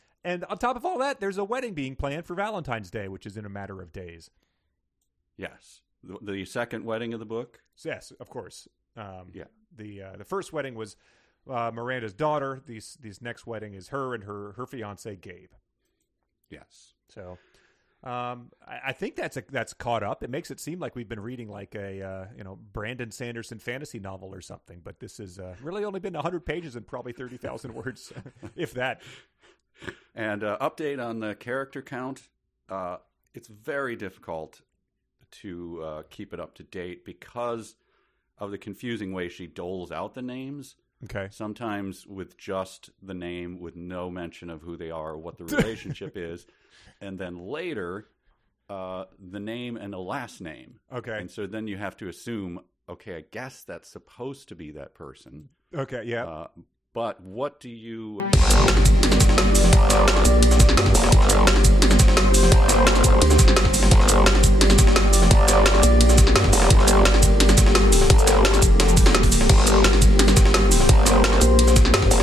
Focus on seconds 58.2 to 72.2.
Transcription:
Already playing: G5, swell
58.33 G1 A#3 G4 D5, kick, closed hi-hat, crash, ride, impact
58.42 snare
58.51 closed hi-hat, ride, shaker
58.68 G1, snare, closed hi-hat, ride
58.77 snare
58.86 kick, closed hi-hat, ride, shaker
59.03 snare, closed hi-hat, ride
59.12 snare, shaker
59.20 G1, kick, snare, closed hi-hat, ride, shaker
59.29 snare
59.38 snare, closed hi-hat, ride
59.55 open hi-hat, shaker
59.64 snare
59.73 G1, kick, closed hi-hat, ride
59.90 snare, closed hi-hat, ride, shaker
60.08 snare, closed hi-hat, ride
60.16 snare
60.25 A#1, closed hi-hat, ride, shaker
60.43 closed hi-hat, ride
60.51 snare, shaker
60.60 kick, snare, closed hi-hat, ride, shaker
60.69 snare
60.77 G2, snare, closed hi-hat, ride
60.86 kick, snare
60.95 F1, open hi-hat, ride, shaker
61.04 snare
61.12 G1 C5, kick, closed hi-hat, ride
61.21 snare
61.30 closed hi-hat, ride, shaker
61.47 G1, snare, closed hi-hat, ride
61.56 snare
61.65 kick, closed hi-hat, ride, shaker
61.82 snare, closed hi-hat, ride
61.91 snare, shaker
61.99 G1, kick, snare, closed hi-hat, ride, shaker
62.08 snare
62.17 snare, closed hi-hat, ride
62.34 open hi-hat, shaker
62.43 snare
62.52 G1, kick, closed hi-hat, ride
62.69 snare, closed hi-hat, ride, shaker
62.87 snare, closed hi-hat, ride
62.95 snare, shaker
63.04 G1, kick, closed hi-hat, ride, shaker
63.22 D2, closed hi-hat, ride
63.30 snare, shaker
63.39 G1, kick, snare, closed hi-hat, ride, shaker
63.48 snare
63.56 snare, closed hi-hat, ride
63.65 kick, snare
63.74 open hi-hat, ride, shaker
63.83 snare
63.91 G1 D5, kick, closed hi-hat, ride
64.00 snare
64.09 closed hi-hat, ride, shaker
64.26 G1, snare, closed hi-hat, ride
64.35 snare
64.44 kick, closed hi-hat, ride, shaker
64.61 snare, closed hi-hat, ride
64.70 snare, shaker
64.79 G1, kick, snare, closed hi-hat, ride, shaker
64.87 snare
64.96 snare, closed hi-hat, ride
65.13 open hi-hat, shaker
65.22 snare
65.31 G1, kick, closed hi-hat, ride
65.48 snare, closed hi-hat, ride, shaker
65.66 snare, closed hi-hat, ride
65.74 snare
65.83 A#1, closed hi-hat, ride, shaker
66.01 closed hi-hat, ride
66.09 snare, shaker
66.18 kick, snare, closed hi-hat, ride, shaker
66.27 snare
66.36 G2, snare, closed hi-hat, ride
66.44 kick, snare
66.53 F1, open hi-hat, ride, shaker
66.62 snare
66.70 G1 A4, kick, closed hi-hat, ride
66.79 snare
66.88 closed hi-hat, ride, shaker
67.05 G1, snare, closed hi-hat, ride
67.14 snare
67.23 kick, closed hi-hat, ride, shaker
67.40 snare, closed hi-hat, ride
67.49 snare, shaker
67.58 G1, kick, snare, closed hi-hat, ride, shaker
67.66 snare
67.75 snare, closed hi-hat, ride
67.93 open hi-hat, shaker
68.01 snare
68.10 G1, kick, closed hi-hat, ride
68.19 shaker
68.27 snare, closed hi-hat, ride, shaker
68.45 snare, closed hi-hat, ride
68.54 snare, shaker
68.62 F1, kick, closed hi-hat, ride, shaker
68.80 snare, closed hi-hat, ride, swell
68.89 shaker
68.97 kick, closed hi-hat, open hi-hat, shaker
69.06 snare, ride
69.15 snare, closed hi-hat
69.23 kick, snare, open hi-hat, shaker
69.32 open hi-hat, ride, shaker
69.41 snare
69.49 G1 C5, kick, closed hi-hat, crash, ride
69.58 snare
69.67 closed hi-hat, ride, shaker
69.84 G1, snare, closed hi-hat, ride
69.93 snare
70.02 kick, closed hi-hat, ride, shaker
70.19 snare, closed hi-hat, ride
70.28 snare, shaker
70.37 G1, kick, snare, closed hi-hat, ride, shaker
70.45 snare
70.54 snare, closed hi-hat, ride
70.72 open hi-hat, shaker
70.80 snare
70.89 G1, kick, closed hi-hat, ride
71.07 snare, closed hi-hat, ride, shaker
71.24 snare, closed hi-hat, ride
71.33 snare
71.41 A#1, closed hi-hat, ride, shaker
71.59 closed hi-hat, ride
71.68 snare, shaker
71.76 kick, snare, closed hi-hat, ride, shaker
71.85 snare
71.94 G2, snare, closed hi-hat, ride
72.02 kick, snare
72.11 F1, open hi-hat, ride, shaker

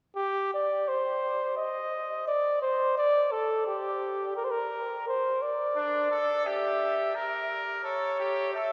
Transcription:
0.16 G4
0.54 D5
0.88 C5
1.57 D#5
2.27 D5
2.62 C5
2.97 D5
3.31 A4
3.67 G4
4.37 A#4
4.44 C5
4.51 A#4
5.08 C5
5.42 D5
5.76 D4
6.11 A4
6.46 G4 E5
7.15 A#4
7.84 A4 C#5
8.19 G4
8.54 A4 E5

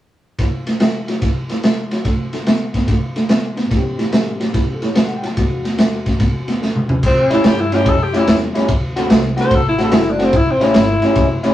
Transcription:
0.39 A2 E3, kick, snare, ride
0.67 A2 E3, snare, ride
0.80 A2 F#3, snare, ride
1.08 A2 F#3, snare, ride
1.21 A2 E3, kick, snare, ride
1.49 A2 E3, snare, ride
1.63 A2 F#3, snare, ride
1.91 A2 F#3, snare, ride
2.05 D3 A3, kick, snare, ride
2.33 D3 A3, snare, ride
2.46 D3 B3, snare, ride
2.74 D3 B3, kick, snare, ride
2.88 D3 A3, kick, snare, ride
3.16 D3 A3, snare, ride
3.29 D3 B3, snare, ride
3.57 D3 B3, snare, ride
3.65 A2 E3
3.71 A2 E3 B3 C#4, kick, snare, ride
3.76 G4
3.98 A2 E3, snare, ride
4.12 A2 F#3, snare, ride
4.40 A2 F#3, snare, ride
4.54 A2 E3, kick, snare, ride
4.75 A4
4.82 A2 E3 C#5, snare, ride
4.95 A2 F#3 E5, snare, ride
5.06 F#5
5.16 G5
5.22 A2 F#3, snare, ride
5.27 A5
5.36 E2 B2 E3 G#3 D4 F#4, kick, snare, ride
5.64 E2 B2, snare, ride
5.78 E2 C#3, snare, ride
6.06 E2 C#3, kick, snare, ride
6.20 E2 B2, kick, snare, ride
6.48 E2 B2, snare, ride
6.62 E2 C#3, snare
6.76 mid tom
6.89 E2 C#3, floor tom
7.03 A2 C4, kick, crash
7.30 A2 G3 C#4 E4, snare, ride
7.44 G2 G4, snare, ride
7.60 E4
7.72 A2 G3 C#4 E4 G4, snare, ride
7.86 F#2 A4, kick, ride
8.03 G4
8.13 A2 G3 C#4 E4, snare, ride
8.17 E4
8.27 E2 G3 B3 C#4 E4, snare, ride
8.54 A2 G3 C#4 E4, snare, ride
8.68 D2, kick, ride
8.96 D3 A3 C4 F#4, snare, ride
9.10 C2, snare, ride
9.37 D3 A3 C4 F#4 C5, snare, ride
9.51 A1, kick, ride
9.55 A4
9.68 E4
9.78 D3 A3 C4 F#4, snare, ride
9.83 A4
9.91 F#1 F#3 A3 C4 E4, snare, ride
9.96 E4
10.11 D4
10.19 D3 A3 C4 F#4, snare, ride
10.24 C4
10.33 A1 E4, kick, ride
10.51 C4
10.61 A2 G3 C#4 E4, snare, ride
10.65 E4
10.74 G1, snare, ride
11.02 A2 G3 C#4 E4, snare, ride
11.15 F#1, kick, snare, ride
11.43 A2 G3 C#4 E4, snare, ride

